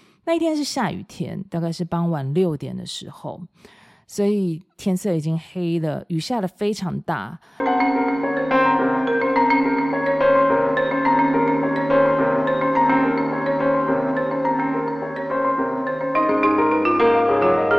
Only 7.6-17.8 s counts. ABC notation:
X:1
M:3/4
L:1/16
Q:1/4=106
K:Bbm
V:1 name="Grand piano"
g z B z d z c b B z2 c | b z B z d z c c' B z2 c | b z B z d z c c' B z2 c | b z B z d z c c' B z2 c |
b z B z d z c c' B z2 c | [K:G#dor] d z G A B z A e G z d A |]
V:2 name="Marimba"
C D z D z c z4 B D | C D z D z d z4 c D | C D z D z d z4 c D | C D z D z d z4 c D |
C D z D z d z4 c D | [K:G#dor] D C D z D E A z2 E z G |]
V:3 name="Grand piano"
z6 C z C, z3 | z6 D z C, z3 | z6 D z C, z3 | z C z4 D z C, z3 |
z C z4 D z C, z3 | [K:G#dor] z G, z4 A, z C, F, z2 |]
V:4 name="Double bass" clef=bass
E,,12 | E,,12- | E,,12- | E,,12- |
E,,12 | [K:G#dor] G,,12 |]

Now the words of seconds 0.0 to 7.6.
那一天是下雨天，大概是傍晚六点的时候，所以天色已经黑了，雨下得非常大。